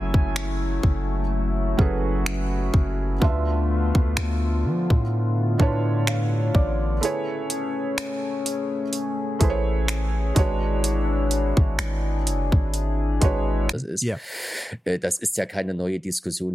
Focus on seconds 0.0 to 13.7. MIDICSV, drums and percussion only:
0, 0, Header, 1, 2, 480
1, 0, Start_track
1, 0, Key_signature, 3, "major"
1, 0, Tempo, 952381
1, 1621, Time_signature, 4, 2, 24, 8
1, 6919, End_track
2, 0, Start_track
2, 0, Title_t, "Drums"
2, 71, Note_on_c, 9, 36, 100
2, 121, Note_off_c, 9, 36, 0
2, 181, Note_on_c, 9, 26, 114
2, 232, Note_off_c, 9, 26, 0
2, 420, Note_on_c, 9, 36, 83
2, 471, Note_off_c, 9, 36, 0
2, 901, Note_on_c, 9, 36, 85
2, 951, Note_off_c, 9, 36, 0
2, 1141, Note_on_c, 9, 26, 102
2, 1191, Note_off_c, 9, 26, 0
2, 1379, Note_on_c, 9, 36, 99
2, 1430, Note_off_c, 9, 36, 0
2, 1621, Note_on_c, 9, 36, 117
2, 1672, Note_off_c, 9, 36, 0
2, 1991, Note_on_c, 9, 36, 96
2, 2041, Note_off_c, 9, 36, 0
2, 2101, Note_on_c, 9, 26, 104
2, 2151, Note_off_c, 9, 26, 0
2, 2471, Note_on_c, 9, 36, 90
2, 2521, Note_off_c, 9, 36, 0
2, 2820, Note_on_c, 9, 36, 90
2, 2871, Note_off_c, 9, 36, 0
2, 3061, Note_on_c, 9, 26, 108
2, 3111, Note_off_c, 9, 26, 0
2, 3299, Note_on_c, 9, 36, 99
2, 3350, Note_off_c, 9, 36, 0
2, 3543, Note_on_c, 9, 42, 73
2, 3593, Note_off_c, 9, 42, 0
2, 3780, Note_on_c, 9, 42, 67
2, 3830, Note_off_c, 9, 42, 0
2, 4021, Note_on_c, 9, 26, 108
2, 4025, Note_on_c, 9, 42, 58
2, 4071, Note_off_c, 9, 26, 0
2, 4075, Note_off_c, 9, 42, 0
2, 4264, Note_on_c, 9, 42, 69
2, 4314, Note_off_c, 9, 42, 0
2, 4499, Note_on_c, 9, 42, 51
2, 4550, Note_off_c, 9, 42, 0
2, 4741, Note_on_c, 9, 36, 82
2, 4741, Note_on_c, 9, 42, 57
2, 4791, Note_off_c, 9, 36, 0
2, 4791, Note_off_c, 9, 42, 0
2, 4981, Note_on_c, 9, 26, 106
2, 4982, Note_on_c, 9, 42, 64
2, 5032, Note_off_c, 9, 26, 0
2, 5032, Note_off_c, 9, 42, 0
2, 5222, Note_on_c, 9, 36, 105
2, 5222, Note_on_c, 9, 42, 67
2, 5272, Note_off_c, 9, 36, 0
2, 5272, Note_off_c, 9, 42, 0
2, 5463, Note_on_c, 9, 42, 72
2, 5514, Note_off_c, 9, 42, 0
2, 5700, Note_on_c, 9, 42, 65
2, 5750, Note_off_c, 9, 42, 0
2, 5831, Note_on_c, 9, 36, 94
2, 5881, Note_off_c, 9, 36, 0
2, 5941, Note_on_c, 9, 26, 109
2, 5945, Note_on_c, 9, 42, 59
2, 5991, Note_off_c, 9, 26, 0
2, 5995, Note_off_c, 9, 42, 0
2, 6183, Note_on_c, 9, 42, 68
2, 6234, Note_off_c, 9, 42, 0
2, 6311, Note_on_c, 9, 36, 94
2, 6362, Note_off_c, 9, 36, 0
2, 6419, Note_on_c, 9, 42, 51
2, 6469, Note_off_c, 9, 42, 0
2, 6661, Note_on_c, 9, 36, 87
2, 6661, Note_on_c, 9, 42, 58
2, 6711, Note_off_c, 9, 36, 0
2, 6711, Note_off_c, 9, 42, 0
2, 6901, Note_on_c, 9, 26, 106
2, 6902, Note_on_c, 9, 42, 62
2, 6919, Note_off_c, 9, 26, 0
2, 6919, Note_off_c, 9, 42, 0
2, 6919, End_track
0, 0, End_of_file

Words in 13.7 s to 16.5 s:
was ist. Ja. Das ist ja keine neue Diskussion.